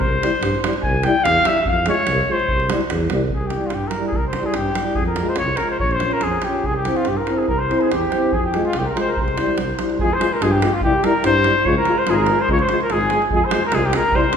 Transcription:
0.00 tuba C2, trumpet C5, davul low
0.22 euphonium G3 E4, davul high
0.42 tuba G2, davul high
0.55 davul high
0.64 euphonium G3 E4, davul high
0.73 davul high
0.83 tuba C2, trumpet G#5, davul low
1.03 euphonium G3 E4, trumpet G5, davul high
1.24 tuba E2, trumpet F5, davul high
1.36 davul high
1.45 euphonium G3 E4, trumpet E5, davul high
1.57 davul high
1.65 tuba F2, trumpet F5, davul low
1.86 euphonium G#3 F4, trumpet C#5, davul high
2.07 tuba C2, davul high
2.18 davul high
2.29 euphonium G#3 F4, trumpet C5
2.40 davul high
2.48 tuba C2, davul low
2.60 davul high
2.70 euphonium G3 E4, davul high
2.81 davul high
2.90 tuba E2, davul high
3.00 davul high
3.10 tuba C2, euphonium G3 E4, davul high
3.30 tuba C2, davul low
3.35 trumpet G#4
3.47 trumpet G4, davul high
3.55 euphonium G3 E4
3.61 davul high
3.66 trumpet F4, davul high
3.74 tuba G2, trumpet G4
3.87 trumpet A#4, davul high
3.97 euphonium G3 E4
4.07 trumpet G#4
4.12 trumpet A#4, davul low
4.16 tuba C2
4.27 trumpet C5
4.33 davul high
4.38 euphonium G3 E4
4.43 trumpet G#4, davul high
4.54 tuba G2, trumpet G4, davul high
4.75 euphonium G3, davul high
4.81 euphonium E4
4.95 trumpet G#4, davul low
5.00 tuba F2
5.06 trumpet A#4
5.16 davul high
5.21 euphonium G#3 F4
5.26 trumpet C5, davul high
5.36 trumpet C#5, davul high
5.42 tuba C2
5.56 trumpet A#4, davul high
5.62 euphonium G#3 F4
5.70 trumpet C5
5.80 tuba A#1, trumpet C#5, flugelhorn C#5, davul low
5.91 flugelhorn C5, trumpet C5, davul high
6.00 euphonium F4, davul high
6.05 euphonium C#4
6.11 trumpet A#4, flugelhorn A#4, davul high
6.21 tuba F2, trumpet G#4, flugelhorn G#4, davul high
6.42 euphonium F4, trumpet G4, flugelhorn G4, davul high
6.46 euphonium C#4
6.54 davul high
6.64 tuba C2, trumpet G#4, flugelhorn G#4, davul low
6.76 flugelhorn G4, trumpet G4
6.85 euphonium C4 E4, davul high
6.96 trumpet F4, flugelhorn F4, davul high
7.05 tuba G2, flugelhorn G4, trumpet G4, davul high
7.17 trumpet A#4, flugelhorn A#4
7.27 euphonium C4 E4, davul high
7.38 trumpet G#4, flugelhorn G#4
7.47 tuba C2, flugelhorn A#4, trumpet A#4, davul low
7.58 flugelhorn C5, trumpet C5
7.70 euphonium C4 E4, davul high
7.80 flugelhorn G#4, trumpet G#4, davul high
7.91 tuba E2, flugelhorn G4, trumpet G4, davul high
8.11 euphonium C4 E4, davul high
8.31 tuba F2, flugelhorn G#4, trumpet G#4, davul low
8.43 flugelhorn G4, trumpet G4
8.53 euphonium G#3 F4, davul high
8.64 flugelhorn F4, trumpet F4, davul high
8.73 tuba C2, flugelhorn G4, davul high
8.78 trumpet G4
8.85 flugelhorn A#4, trumpet A#4
8.95 euphonium G#3 F4, flugelhorn C5, davul high
8.99 trumpet C5
9.07 flugelhorn A#4 C5, trumpet A#4
9.12 flugelhorn A#4, trumpet A#4 C5
9.17 tuba C2, flugelhorn C5, trumpet C5, davul low
9.28 davul high
9.37 euphonium G3 E4, davul high
9.46 davul high
9.58 tuba C2, davul high
9.69 davul high
9.79 euphonium G3 E4, davul high
9.90 davul high
9.99 tuba F2, euphonium G#3 F4, flugelhorn G#4, trumpet G#4, davul low
10.13 flugelhorn C5, trumpet C5
10.20 euphonium G#3 F4, davul high
10.33 trumpet A#4, flugelhorn A#4
10.42 tuba G2, euphonium G#3 F4, trumpet G#4, flugelhorn G#4, davul high
10.51 trumpet G4, flugelhorn G4
10.62 euphonium G#3 F4, davul high
10.73 trumpet F4, flugelhorn F4
10.81 tuba C2, euphonium G3 E4, flugelhorn G4, trumpet G4, davul low
11.04 euphonium G3 E4, trumpet A#4, flugelhorn A#4, davul high
11.24 tuba G2, euphonium G3 E4, trumpet C5, flugelhorn C5, davul high
11.44 euphonium G3 E4, davul high
11.65 tuba C#2, euphonium G#3 F4, trumpet C#5, flugelhorn C#5, davul low
11.77 trumpet A#4, flugelhorn A#4
11.85 euphonium G#3 F4, davul high
11.98 trumpet C5, flugelhorn C5
12.07 tuba G#1, euphonium G#3 F4, trumpet G#4, flugelhorn G#4, davul high
12.13 flugelhorn G#4 A#4, trumpet G#4 A#4
12.19 trumpet A#4, flugelhorn A#4
12.26 euphonium G#3, davul high
12.31 euphonium F4
12.41 trumpet C5, flugelhorn C5
12.49 tuba C#2, euphonium G#3 F4, trumpet C#5, flugelhorn C#5, davul low
12.59 trumpet C5, davul high
12.65 flugelhorn C5, davul high
12.71 euphonium G#3 F4
12.81 trumpet A#4, flugelhorn A#4, davul high
12.90 tuba G#1, euphonium G#3 F4, trumpet G#4, davul high
12.94 flugelhorn G#4
13.01 davul high
13.10 euphonium G#3 F4, davul high
13.22 davul high
13.31 tuba F2, euphonium G#3 F4, davul low
13.35 trumpet G#4, flugelhorn G#4
13.44 flugelhorn C5, trumpet C5
13.51 euphonium G#3 F4, davul high
13.66 flugelhorn A#4, trumpet A#4
13.72 tuba C2, euphonium G#3 F4, trumpet G#4, flugelhorn G#4, davul high
13.86 trumpet G4, flugelhorn G4
13.93 euphonium G#3 F4, trumpet A#4, flugelhorn A#4, davul high
14.12 tuba C2, euphonium G3, flugelhorn C5, trumpet C5, davul low
14.17 euphonium E4
14.33 davul high

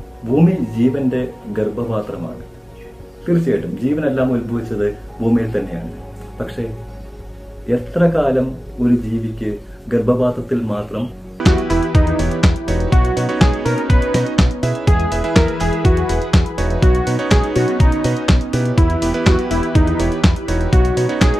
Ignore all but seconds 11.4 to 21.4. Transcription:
Already playing: analog synth pad E3 E4 G4 B4, electric grand piano B3 E4 G4 B4
11.46 fingered electric bass E2, analog synth lead F#4, kick, snare, clap, closed hi-hat
11.58 closed hi-hat
11.70 fingered electric bass E1, electric grand piano B3 E4 G4 B4, analog synth lead E4, clap, open hi-hat
11.83 closed hi-hat
11.95 fingered electric bass E2, analog synth lead D#4, kick, closed hi-hat
12.07 closed hi-hat
12.19 fingered electric bass E1, electric grand piano B3 E4 G4 C#5, open hi-hat
12.31 closed hi-hat
12.43 fingered electric bass E2, kick, snare, clap, closed hi-hat
12.56 closed hi-hat
12.68 fingered electric bass E1, electric grand piano D#4 F#4 B4 C#5, open hi-hat
12.80 closed hi-hat
12.92 fingered electric bass B1, analog synth pad B3 C#4 D#4, analog synth lead F#4, kick, closed hi-hat
13.05 closed hi-hat
13.17 fingered electric bass B2, electric grand piano D#4 F#4 B4 C#5, open hi-hat
13.29 electric grand piano D#4 F#4 B4 C#5, closed hi-hat
13.41 fingered electric bass B1, analog synth lead G#4, kick, snare, clap, closed hi-hat
13.53 closed hi-hat
13.65 fingered electric bass B2, electric grand piano D#4 F#4 B4 C#5, analog synth lead A#4, open hi-hat
13.78 closed hi-hat
13.89 fingered electric bass B1, analog synth lead B4, kick, closed hi-hat
14.02 closed hi-hat
14.14 fingered electric bass B2, electric grand piano D#4 F#4 B4 D#5, snare, open hi-hat
14.26 closed hi-hat
14.39 fingered electric bass B1, kick, snare, clap, closed hi-hat
14.51 closed hi-hat
14.63 fingered electric bass B2, electric grand piano E4 G#4 B4 E5, open hi-hat
14.75 closed hi-hat
14.87 fingered electric bass E2, analog synth pad E3 E4 G#4 B4, analog synth lead G#4, kick, closed hi-hat
15.00 closed hi-hat
15.12 fingered electric bass E1, electric grand piano E4 G#4 B4 E5, open hi-hat
15.24 electric grand piano E4 G#4 B4 E5, closed hi-hat
15.36 fingered electric bass E2, analog synth lead A#4, kick, snare, clap, closed hi-hat
15.48 closed hi-hat
15.60 fingered electric bass E1, electric grand piano E4 G#4 B4 E5, analog synth lead G#4, clap, open hi-hat
15.73 closed hi-hat
15.85 fingered electric bass E2, analog synth lead F#4, kick, closed hi-hat
15.97 closed hi-hat
16.09 fingered electric bass E1, electric grand piano E4 G#4 B4 F#5, open hi-hat
16.22 closed hi-hat
16.34 fingered electric bass E2, kick, snare, clap, closed hi-hat
16.46 closed hi-hat
16.58 fingered electric bass E1, electric grand piano D#4 F#4 B4 C#5, open hi-hat
16.70 closed hi-hat
16.82 fingered electric bass B1, analog synth pad B3 C#4 D#4, analog synth lead F#4, kick, closed hi-hat
16.95 closed hi-hat
17.07 fingered electric bass B2, electric grand piano D#4 F#4 B4 C#5, open hi-hat
17.19 electric grand piano D#4 F#4 B4 C#5, closed hi-hat
17.31 fingered electric bass B1, analog synth lead G#4, kick, snare, clap, closed hi-hat
17.44 closed hi-hat
17.55 fingered electric bass B2, electric grand piano D#4 F#4 B4 C#5, analog synth lead F#4, open hi-hat
17.68 closed hi-hat
17.80 fingered electric bass B1, analog synth lead D#4, kick, closed hi-hat
17.92 closed hi-hat
18.04 fingered electric bass B2, electric grand piano D#4 F#4 B4 D#5, open hi-hat
18.17 closed hi-hat
18.29 fingered electric bass B1, kick, snare, clap, closed hi-hat
18.41 closed hi-hat
18.53 fingered electric bass B2, electric grand piano B3 E4 G4 B4, open hi-hat
18.65 closed hi-hat
18.77 fingered electric bass E2, analog synth pad E3 E4 G4 B4, analog synth lead E4, kick, closed hi-hat
18.90 closed hi-hat
19.02 fingered electric bass E1, electric grand piano B3 E4 G4 B4, open hi-hat
19.14 electric grand piano B3 E4 G4 B4, closed hi-hat
19.26 fingered electric bass E2, analog synth lead F#4, kick, snare, clap, closed hi-hat
19.39 closed hi-hat
19.51 fingered electric bass E1, electric grand piano B3 E4 G4 B4, analog synth lead E4, open hi-hat
19.63 closed hi-hat
19.75 fingered electric bass E2, analog synth lead D#4, kick, closed hi-hat
19.87 closed hi-hat
19.99 fingered electric bass E1, electric grand piano B3 E4 G4 C#5, open hi-hat
20.12 closed hi-hat
20.24 fingered electric bass E2, kick, snare, clap, closed hi-hat
20.36 closed hi-hat
20.48 fingered electric bass E1, electric grand piano D#4 F#4 B4 C#5, open hi-hat
20.61 closed hi-hat
20.73 fingered electric bass B1, analog synth pad B3 C#4 D#4, analog synth lead F#4, kick, closed hi-hat
20.85 closed hi-hat
20.97 fingered electric bass B2, electric grand piano D#4 F#4 B4 C#5, open hi-hat
21.09 electric grand piano D#4 F#4 B4 C#5, closed hi-hat
21.21 fingered electric bass B1, analog synth lead G#4, kick, snare, clap, closed hi-hat
21.34 closed hi-hat

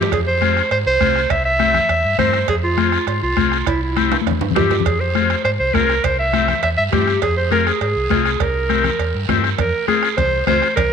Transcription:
Already playing: clarinet G4
0.02 low timbale
0.12 fingered electric bass F2, clarinet G#4, bombo low, bombo rim, cowbell, high conga, long guiro
0.27 clarinet C5
0.41 transistor combo organ C4 F4 G#4, bombo rim, high conga, short guiro
0.57 bombo rim, short guiro
0.71 fingered electric bass G#2, clarinet C5, bombo rim, cowbell, high conga, long guiro
0.86 fingered electric bass C2, clarinet C5
1.00 fingered electric bass C2, transistor combo organ C4 F4 G#4, bombo low, bombo rim, high conga, short guiro
1.16 bombo rim, short guiro
1.30 fingered electric bass C2, clarinet E5, bombo low, bombo rim, cowbell, high conga, long guiro
1.45 clarinet E5
1.59 transistor combo organ C4 E4 G4, bombo rim, high conga, short guiro
1.74 bombo rim, low conga, short guiro
1.89 fingered electric bass E2, bombo rim, cowbell, high conga, long guiro
2.04 fingered electric bass G2
2.18 fingered electric bass G2, transistor combo organ C4 E4 A#4, clarinet C5, bombo low, bombo rim, high conga, low conga, short guiro
2.33 bombo rim, short guiro
2.48 fingered electric bass F2, clarinet G#4, bombo low, bombo rim, cowbell, high conga, long guiro
2.64 clarinet F4
2.78 transistor combo organ C4 F4 G#4, bombo rim, high conga, short guiro
2.92 bombo rim, short guiro
3.07 fingered electric bass G#2, clarinet F4, bombo rim, cowbell, high conga, long guiro
3.22 fingered electric bass C2, clarinet F4
3.36 fingered electric bass C2, transistor combo organ C4 F4 G#4, bombo low, bombo rim, high conga, short guiro
3.52 bombo rim, short guiro
3.67 fingered electric bass C2, clarinet E4, bombo low, bombo rim, cowbell, long guiro
3.83 clarinet E4
3.96 transistor combo organ C4 E4 G4, bombo rim, high conga, short guiro
4.11 bombo rim, high conga, high timbale, short guiro
4.21 high conga
4.26 fingered electric bass E2, bombo rim, cowbell, high timbale, long guiro
4.31 low conga
4.41 fingered electric bass G2, low conga, high timbale
4.51 low conga
4.55 fingered electric bass G2, transistor combo organ C4 E4 G4, clarinet G4, bombo low, bombo rim, low timbale, short guiro
4.60 low conga
4.70 bombo rim, low conga, low timbale, short guiro
4.80 low conga
4.85 fingered electric bass F2, clarinet G#4, bombo low, bombo rim, cowbell, long guiro
5.00 clarinet C5
5.15 transistor combo organ C4 F4 G#4, bombo rim, high conga, short guiro
5.30 bombo rim, short guiro
5.44 fingered electric bass G#2, clarinet C5, bombo rim, cowbell, high conga, long guiro
5.59 fingered electric bass C2, clarinet C5
5.74 fingered electric bass C2, transistor combo organ C4 F4 G#4, clarinet A#4, bombo low, bombo rim, high conga, low timbale, short guiro
5.89 bombo rim, short guiro
6.04 fingered electric bass C2, clarinet C5, bombo low, bombo rim, cowbell, high conga, long guiro
6.19 clarinet E5
6.33 transistor combo organ C4 E4 G4, bombo rim, high conga, short guiro
6.48 bombo rim, low conga, short guiro
6.63 fingered electric bass E2, clarinet E5, bombo rim, cowbell, high conga, long guiro
6.77 fingered electric bass G2, clarinet E5
6.92 fingered electric bass G2, transistor combo organ C4 E4 G4, clarinet G4, bombo low, bombo rim, high conga, low conga, low timbale, short guiro
7.07 bombo rim, short guiro
7.22 fingered electric bass F2, clarinet G#4, bombo low, bombo rim, cowbell, long guiro
7.37 clarinet C5
7.51 transistor combo organ C4 F4 G#4, clarinet A#4, bombo rim, high conga, short guiro
7.67 clarinet G#4, bombo rim, short guiro
7.81 fingered electric bass G#2, clarinet G#4, bombo rim, cowbell, high conga, long guiro
7.96 fingered electric bass C2
8.10 fingered electric bass C2, transistor combo organ C4 F4 G#4, bombo low, bombo rim, high conga, low timbale, short guiro
8.25 bombo rim, short guiro
8.40 fingered electric bass C2, clarinet A#4, bombo low, bombo rim, cowbell, high conga, long guiro
8.69 transistor combo organ C4 E4 G4, bombo rim, high conga, short guiro
8.84 bombo rim, low conga, short guiro
8.99 fingered electric bass E2, bombo rim, cowbell, high conga, long guiro
9.14 fingered electric bass G2
9.28 fingered electric bass G2, transistor combo organ C4 E4 G4, bombo low, bombo rim, high conga, low conga, low timbale, short guiro
9.44 bombo rim, short guiro
9.58 fingered electric bass F2, clarinet A#4, bombo low, bombo rim, cowbell, high conga, low conga, long guiro
9.88 transistor combo organ C4 F4 G#4, clarinet G#4, bombo rim, high conga, short guiro
10.03 bombo rim, short guiro
10.17 fingered electric bass C2, clarinet C5, bombo low, bombo rim, cowbell, high conga, low conga, long guiro
10.47 fingered electric bass C#2, transistor combo organ C4 F4 G#4, clarinet C5, bombo rim, high conga, low conga, low timbale, short guiro
10.62 bombo rim, short guiro
10.76 fingered electric bass C2, clarinet A#4, bombo low, bombo rim, cowbell, high conga, low conga, long guiro

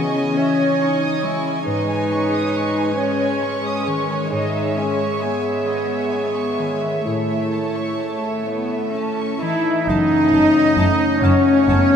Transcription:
Already playing: harp C#3 E3 C#4 C#5, cello section B3, viola section C#4, clarinet G#4, violin section D#5 G#5 C#6
0.15 violin section G#5
0.36 cello section C#4, clarinet C#5, violin section E5
0.60 violin section G#5
0.80 harp C#4, cello section D#4, violin section C#6
1.03 violin section D#6
1.23 harp G#3, cello section E4, violin section C#6
1.47 violin section G#5
1.66 harp G#2, viola section G#3, cello section D#4, clarinet B4, violin section C#5 D#5
1.91 violin section G#5
2.10 harp C#4, violin section C#6
2.35 violin section D#6
2.56 violin section C#6
2.79 violin section G#5
2.98 cello section C#4, clarinet C#5, violin section D#5
3.22 violin section G#5
3.42 harp C#4, violin section C#6
3.66 violin section D#6
3.87 harp D#3, violin section C#6
4.10 violin section G#5
4.31 harp G#2, cello section D#4, clarinet G#4, violin section D#5 E5
4.55 violin section E5
4.76 harp C#4, cello section C#4, violin section G#5
4.99 violin section C#6
5.20 cello section B3, harp G#4, violin section G#5
5.43 violin section E5
5.66 violin section D#5, harp E5
5.89 violin section E5
6.10 harp C#4, violin section G#5
6.35 violin section C#6
6.59 harp D#3, violin section G#5
6.82 violin section E5
7.05 harp A2, viola section A3, cello section A3, clarinet E4, violin section C#5
7.30 violin section E5
7.53 harp C#4, violin section A5
7.76 violin section C#6
8.00 violin section A5
8.25 violin section E5
8.46 cello section B3, harp C#5, violin section C#5
8.71 violin section E5
8.94 cello section C#4, harp C#4, violin section A5
9.19 violin section C#6
9.41 harp E3, cello section D#4, viola section E4, oboe E4, violin section E5 A5, flute section E5
9.65 violin section E5
9.87 double bass section F#1, cello section F#2, harp F#2, french horn section A3 C#4, oboe D#4, viola section D#4, flute section D#5, violin section D#5 A5
10.10 harp C#3
10.32 double bass section F#1, cello section F#2, harp C#4, violin section A5
10.55 harp F#4
10.77 double bass section F#1, cello section F#2, harp A3, violin section A5
11.00 harp C#5
11.22 double bass section F#1, cello section F#2, clarinet A3, viola section C#4, oboe C#4, violin section C#5 A5, flute section C#5, harp F#5
11.67 double bass section F#1, cello section F#2, clarinet B3, harp F#5, violin section A5
11.92 harp C#5

